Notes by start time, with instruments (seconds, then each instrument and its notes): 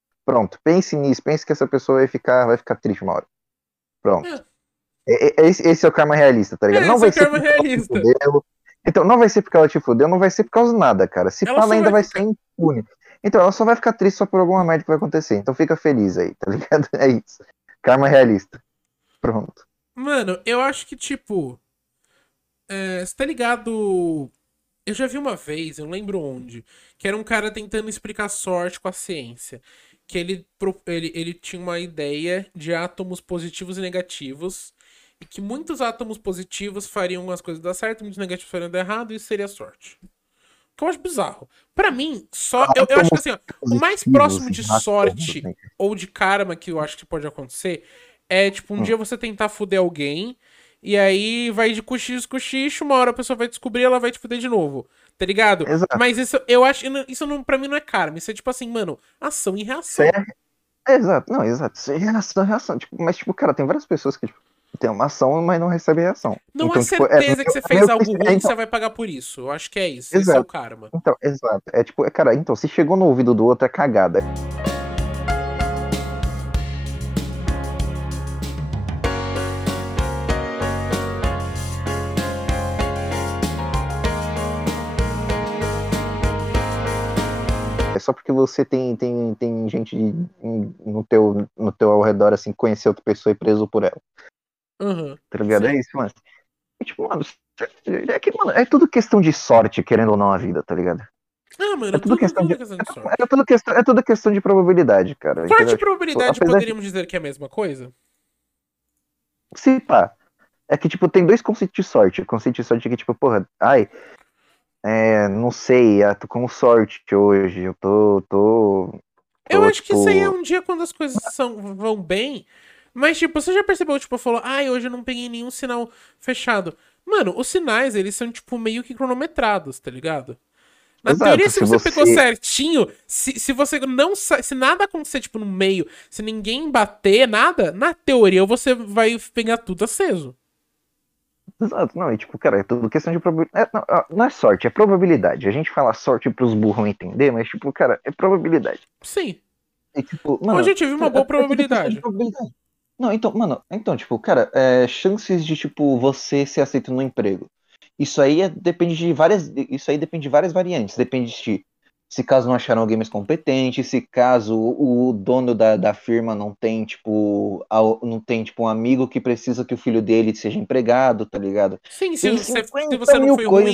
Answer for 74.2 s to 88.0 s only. Already playing: fingered electric bass C#2, upright piano F3 G#3 C#4, string section F3 G#3 C#4
74.20 closed hi-hat
74.36 closed hi-hat
74.51 closed hi-hat
74.58 upright piano D#5
74.64 upright piano F4 C#5, snare, closed hi-hat, tambourine
74.98 fingered electric bass C#2, kick, closed hi-hat
75.14 closed hi-hat
75.28 upright piano G#4 F5, kick, closed hi-hat
75.59 fingered electric bass C#2, upright piano F3 G#3 C#4 G#4 F5, kick, closed hi-hat
75.76 closed hi-hat
75.92 snare, closed hi-hat, tambourine
76.23 fingered electric bass C2, kick, open hi-hat
76.39 closed hi-hat
76.54 fingered electric bass C#2, string section F3 G#3 C#4, kick, crash
76.86 closed hi-hat
77.00 fingered electric bass C2, closed hi-hat
77.17 snare, tambourine
77.33 closed hi-hat
77.47 fingered electric bass C#2, upright piano F3 G#3 C#4, kick, closed hi-hat
77.64 closed hi-hat
77.79 fingered electric bass C#2, kick, closed hi-hat
77.95 closed hi-hat
78.11 closed hi-hat
78.27 closed hi-hat
78.42 snare, tambourine
78.58 high tom
78.73 mid tom
78.89 floor tom
79.04 fingered electric bass F#1, upright piano C#3 A#3 C#4 F#4 A#4 C#5, kick, crash
79.35 upright piano A#3 C#4 F#4 A#4 C#5, hi-hat pedal, open hi-hat
79.66 upright piano A#3 C#4 F#4 A#4 C#5, snare, hi-hat pedal, open hi-hat, tambourine
79.97 fingered electric bass C#2, upright piano A#3 C#4 F#4 A#4 C5, kick, hi-hat pedal, open hi-hat
80.29 upright piano A#3 C#4 F#4 A#4 D#5, kick, hi-hat pedal, open hi-hat
80.60 fingered electric bass F#1, upright piano A#3 C#4 F#4 A#4 C#5, hi-hat pedal, open hi-hat
80.91 upright piano A#3 C#4 F#4 A#4 C#5, snare, hi-hat pedal, open hi-hat, tambourine
81.22 fingered electric bass F1, upright piano F3 G#3 C#4 F4 G#4 C#5, kick, hi-hat pedal, open hi-hat
81.40 open hi-hat
81.54 fingered electric bass F1, hi-hat pedal, open hi-hat
81.71 hi-hat pedal
81.86 upright piano G#3 C#4 F4 G#4 C#5, hi-hat pedal, open hi-hat
82.17 upright piano G#3 C#4 F4 G#4 C5, snare, hi-hat pedal, open hi-hat, tambourine
82.48 fingered electric bass F1, upright piano G#3 C#4 F4 G#4 C5 G5, kick, hi-hat pedal, open hi-hat
82.79 fingered electric bass F1, upright piano G#3 C#4 F4 G#4 C#5 F5, kick, hi-hat pedal, open hi-hat
82.96 upright piano G5, open hi-hat
83.11 upright piano G#3 C#4 F4 G#4 A#4 F5, hi-hat pedal, open hi-hat
83.27 hi-hat pedal
83.42 fingered electric bass D#2, upright piano G#5, snare, hi-hat pedal, open hi-hat, tambourine
83.58 upright piano C5 G#5 A#5
83.73 fingered electric bass C#2, upright piano A#4 G5 C6, kick, hi-hat pedal, open hi-hat
83.89 upright piano G#4 F5, open hi-hat
84.04 fingered electric bass D#2, upright piano A#2 G#3 A#3 D#4 G#4 A#4, string section D#3 G#3 A#3, kick, hi-hat pedal, open hi-hat
84.21 hi-hat pedal
84.36 upright piano G#3 A#3 D#4 G#4 C#5, hi-hat pedal, open hi-hat
84.66 upright piano G#3 A#3 D#4 G#4 A#4, snare, hi-hat pedal, open hi-hat, tambourine
84.98 fingered electric bass A#1, upright piano G#3 A#3 D#4 G#4 A#4, kick, hi-hat pedal, open hi-hat
85.29 upright piano G#3 A#3 D#4 G#4 A#4, kick, hi-hat pedal, open hi-hat
85.46 snare
85.60 fingered electric bass G1, upright piano G#3 A#3 D#4 G#4 A#4, hi-hat pedal, open hi-hat
85.92 upright piano G#3 A#3 D#4 G#4 A#4, snare, hi-hat pedal, open hi-hat, tambourine
86.22 fingered electric bass G1, upright piano G#3 A#3 D#4 G#4 A#4, kick, hi-hat pedal, open hi-hat
86.40 open hi-hat
86.54 fingered electric bass G#1, upright piano G#2 D#3 A#3 C4 D#4 G#4 A#4, string section A#2 G#3, kick, hi-hat pedal, open hi-hat
86.71 hi-hat pedal
86.85 upright piano A#3 C4 D#4 G#4 A#4, hi-hat pedal, open hi-hat
87.16 upright piano A#3 C4 D#4 G#4 A#4, snare, hi-hat pedal, open hi-hat, tambourine
87.47 fingered electric bass G#1, upright piano A#3 C4 D#4 G#4 C5, kick, hi-hat pedal, open hi-hat
87.79 fingered electric bass G#1, upright piano A#3 C4 D#4 G#4 A#4, kick, hi-hat pedal, open hi-hat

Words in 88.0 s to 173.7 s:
É só porque você tem, tem, tem gente no teu, no teu ao redor, assim, conhecer outra pessoa e preso por ela. Aham. Tá ligado? Sim. É isso, mano. E, tipo, mano, é que, mano, é tudo questão de sorte, querendo ou não, a vida, tá ligado? Ah, mano, É tudo tudo, questão de- questão de sorte. É tudo questão, é tudo questão de probabilidade, cara. Sorte e probabilidade apesar de- poderíamos dizer que é a mesma coisa? Se pá. É que, tipo, tem dois conceitos de sorte. O conceito de sorte é que, tipo, porra, ai, é, não sei, ah, tô com sorte hoje, eu tô, tô... Eu tô, acho que isso aí é tipo, um dia quando as coisas são, vão bem. Mas, tipo, você já percebeu, tipo, falou, ai, hoje eu não peguei nenhum sinal fechado. Mano, os sinais, eles são, tipo, meio que cronometrados, tá ligado? Na Exato, teoria, se, você, você- pegou certinho, se, se você não se nada acontecer, tipo, no meio, se ninguém bater, nada, na teoria você vai pegar tudo aceso. Exato, não, e tipo, cara, é tudo questão de probabilidade. não, ah, não é sorte, é probabilidade. A gente fala sorte pros burros entender, mas, tipo, cara, é probabilidade. Sim. E, tipo, mano, Hoje eu tive uma boa é probabilidade. probabilidade. Não, então, mano, então, tipo, cara, é, chances de, tipo, você ser aceito no emprego. Isso aí é- depende de várias. Isso aí depende de várias variantes. Depende de se caso não acharam alguém mais competente, se caso o dono da, da firma não tem, tipo, não tem, tipo, um amigo que precisa que o filho dele seja empregado, tá ligado? Sim, se, você, se 50 você não foi coisas.